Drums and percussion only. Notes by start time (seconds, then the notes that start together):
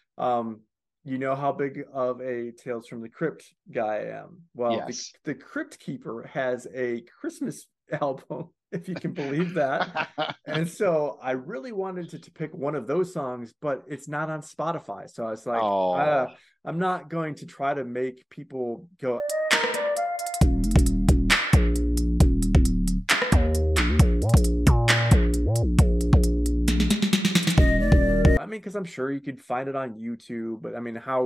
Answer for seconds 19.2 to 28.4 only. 19.30 closed hi-hat
19.51 clap, closed hi-hat
19.64 cross-stick
19.74 cross-stick, closed hi-hat
19.97 closed hi-hat
20.19 closed hi-hat
20.26 closed hi-hat
20.34 closed hi-hat
20.41 kick, closed hi-hat
20.64 closed hi-hat
20.71 closed hi-hat
20.76 kick, closed hi-hat
20.86 closed hi-hat
21.09 kick, closed hi-hat
21.30 clap, closed hi-hat
21.53 kick, closed hi-hat
21.76 closed hi-hat
21.97 closed hi-hat
22.20 kick, closed hi-hat
22.42 closed hi-hat
22.55 kick
22.65 closed hi-hat
22.88 closed hi-hat
23.10 clap, closed hi-hat
23.22 cross-stick
23.32 kick, closed hi-hat
23.55 closed hi-hat
23.77 clap, closed hi-hat
23.99 kick, closed hi-hat
24.22 closed hi-hat
24.29 closed hi-hat
24.34 kick, closed hi-hat
24.44 closed hi-hat
24.67 kick, closed hi-hat
24.89 clap, closed hi-hat
25.11 kick, closed hi-hat
25.34 closed hi-hat
25.56 closed hi-hat
25.79 kick, closed hi-hat
26.01 closed hi-hat
26.13 kick
26.24 closed hi-hat
26.46 closed hi-hat
26.68 snare, closed hi-hat
26.80 snare
26.90 snare, closed hi-hat
27.02 snare
27.13 snare, closed hi-hat
27.25 snare
27.35 snare, closed hi-hat
27.43 closed hi-hat
27.47 snare, closed hi-hat
27.58 kick
27.92 kick
28.25 kick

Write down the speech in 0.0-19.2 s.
Um, you know how big of a Tales from the Crypt guy I am. Well, Yes. the, the Crypt Keeper has a Christmas album, if you can believe that. and so I really wanted to, to pick one of those songs, but it's not on Spotify. So I was like, uh, I'm not going to try to make people go.